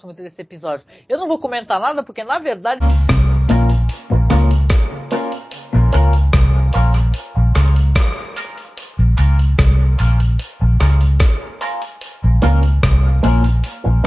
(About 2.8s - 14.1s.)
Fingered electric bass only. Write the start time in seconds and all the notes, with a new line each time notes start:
Already playing: C#2
3.10 C2
3.51 A#1
4.13 A#1
4.32 C#2
5.75 A#1
5.95 C#2
6.34 C2
6.75 A#1
7.37 A#1
7.56 C#2
8.99 A#1
9.19 C#2
9.59 C2
10.00 A#1
10.62 A#1
10.81 C#2
12.24 A#1
12.44 C#2
12.84 C2
13.25 A#1
13.86 A#1